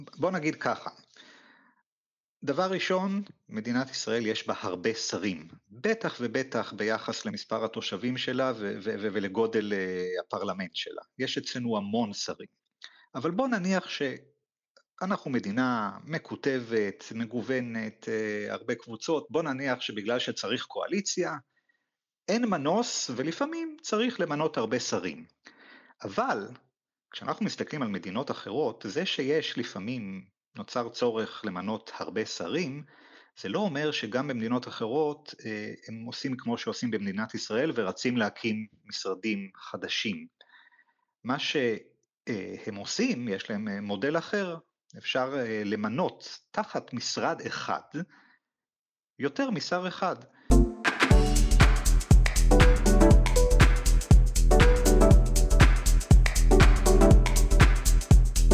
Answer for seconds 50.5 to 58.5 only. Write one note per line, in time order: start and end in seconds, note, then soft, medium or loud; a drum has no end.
50.50 50.61 G1 medium
50.50 50.61 A3 medium
50.50 50.61 A#3 medium
50.50 50.61 C4 medium
50.50 50.61 F4 medium
50.50 closed hi-hat medium
50.50 shaker soft
50.86 clap medium
51.01 clap loud
51.10 51.44 E1 loud
51.10 51.86 G3 loud
51.10 51.86 A3 medium
51.10 51.86 D4 medium
51.10 51.86 F#4 loud
51.10 kick loud
51.10 closed hi-hat medium
51.10 crash loud
51.10 shaker medium
51.26 closed hi-hat soft
51.26 shaker soft
51.36 open hi-hat loud
51.36 shaker loud
51.51 51.58 E1 medium
51.51 closed hi-hat medium
51.51 shaker soft
51.61 kick loud
51.61 clap loud
51.61 closed hi-hat medium
51.61 shaker medium
51.76 closed hi-hat soft
51.76 shaker soft
51.86 51.97 E1 loud
51.86 open hi-hat medium
51.86 shaker medium
52.00 closed hi-hat medium
52.00 shaker soft
52.11 52.22 E1 medium
52.11 kick loud
52.11 closed hi-hat medium
52.11 shaker medium
52.25 finger snap medium
52.25 shaker soft
52.36 52.69 E1 medium
52.36 open hi-hat loud
52.36 shaker medium
52.51 52.83 G3 medium
52.51 52.84 A3 medium
52.51 52.84 D4 medium
52.51 52.84 F#4 medium
52.51 52.58 B4 medium
52.51 closed hi-hat medium
52.51 shaker soft
52.60 kick loud
52.60 clap loud
52.60 closed hi-hat medium
52.60 shaker medium
52.76 53.07 E1 medium
52.76 closed hi-hat soft
52.76 shaker soft
52.86 52.97 G3 medium
52.86 52.97 A3 medium
52.86 52.98 D4 medium
52.86 52.98 F#4 loud
52.86 open hi-hat loud
52.86 shaker medium
53.00 53.15 G3 loud
53.00 53.15 A3 medium
53.00 53.15 D4 medium
53.00 53.15 E4 loud
53.00 closed hi-hat medium
53.00 shaker soft
53.11 53.44 E1 loud
53.11 kick loud
53.11 closed hi-hat medium
53.11 shaker medium
53.26 finger snap medium
53.26 closed hi-hat soft
53.26 shaker soft
53.36 53.53 B4 medium
53.36 open hi-hat loud
53.36 shaker loud
53.51 53.58 E1 medium
53.51 closed hi-hat medium
53.51 shaker soft
53.61 kick loud
53.61 clap loud
53.61 closed hi-hat medium
53.61 shaker medium
53.76 closed hi-hat soft
53.76 shaker soft
53.86 53.97 E1 loud
53.86 open hi-hat medium
53.86 shaker medium
54.01 closed hi-hat medium
54.01 shaker soft
54.11 54.22 E1 medium
54.11 kick loud
54.11 closed hi-hat medium
54.11 shaker medium
54.27 shaker soft
54.36 54.69 E1 medium
54.36 open hi-hat loud
54.36 shaker medium
54.51 54.83 G3 medium
54.51 54.84 A3 medium
54.51 54.84 D4 medium
54.51 54.84 F#4 medium
54.51 closed hi-hat medium
54.51 shaker soft
54.61 55.01 B4 medium
54.61 kick loud
54.61 clap loud
54.61 closed hi-hat medium
54.61 shaker medium
54.76 55.07 E1 medium
54.76 closed hi-hat soft
54.76 shaker soft
54.86 54.97 G3 medium
54.86 54.97 A3 medium
54.86 54.98 D4 medium
54.86 54.98 F#4 loud
54.86 open hi-hat loud
54.86 shaker medium
55.01 55.15 G3 loud
55.01 55.15 A3 medium
55.01 55.15 D4 medium
55.01 55.15 E4 loud
55.01 closed hi-hat medium
55.01 shaker soft
55.11 55.44 E1 loud
55.11 kick loud
55.11 closed hi-hat medium
55.11 shaker medium
55.26 closed hi-hat soft
55.26 shaker soft
55.36 open hi-hat loud
55.36 shaker loud
55.50 55.58 E1 medium
55.50 closed hi-hat soft
55.50 shaker soft
55.61 kick loud
55.61 clap loud
55.61 closed hi-hat medium
55.61 shaker medium
55.76 closed hi-hat soft
55.76 shaker soft
55.86 55.97 E1 loud
55.86 open hi-hat loud
55.86 shaker loud
56.01 closed hi-hat medium
56.01 shaker soft
56.11 56.22 E1 medium
56.11 kick loud
56.11 closed hi-hat medium
56.11 shaker medium
56.26 finger snap medium
56.26 shaker soft
56.36 56.69 E1 medium
56.36 open hi-hat loud
56.36 shaker medium
56.51 56.84 G3 medium
56.51 56.84 A3 medium
56.51 56.84 D4 medium
56.51 56.84 F#4 medium
56.51 closed hi-hat medium
56.51 shaker soft
56.61 kick loud
56.61 clap loud
56.61 closed hi-hat medium
56.61 shaker medium
56.76 57.07 E1 medium
56.76 closed hi-hat soft
56.76 shaker soft
56.86 56.97 G3 medium
56.86 56.98 A3 medium
56.86 56.98 D4 medium
56.86 56.98 F#4 medium
56.86 open hi-hat loud
56.86 shaker loud
57.01 57.15 G3 loud
57.01 57.15 A3 medium
57.01 57.15 D4 medium
57.01 57.16 E4 loud
57.01 closed hi-hat medium
57.01 shaker soft
57.11 57.44 E1 loud
57.11 kick loud
57.11 closed hi-hat medium
57.11 shaker soft
57.26 finger snap medium
57.26 closed hi-hat soft
57.26 shaker soft
57.36 open hi-hat loud
57.36 shaker loud
57.51 57.58 E1 medium
57.51 closed hi-hat soft
57.51 shaker soft
57.61 kick loud
57.61 clap loud
57.61 closed hi-hat medium
57.61 shaker medium
57.76 closed hi-hat soft
57.76 shaker soft
57.86 57.97 E1 loud
57.86 open hi-hat medium
57.86 shaker loud
58.01 closed hi-hat soft
58.01 shaker soft
58.11 58.22 E1 medium
58.11 kick loud
58.11 closed hi-hat medium
58.11 shaker medium
58.25 shaker soft
58.36 58.54 E1 medium
58.36 open hi-hat loud
58.36 shaker loud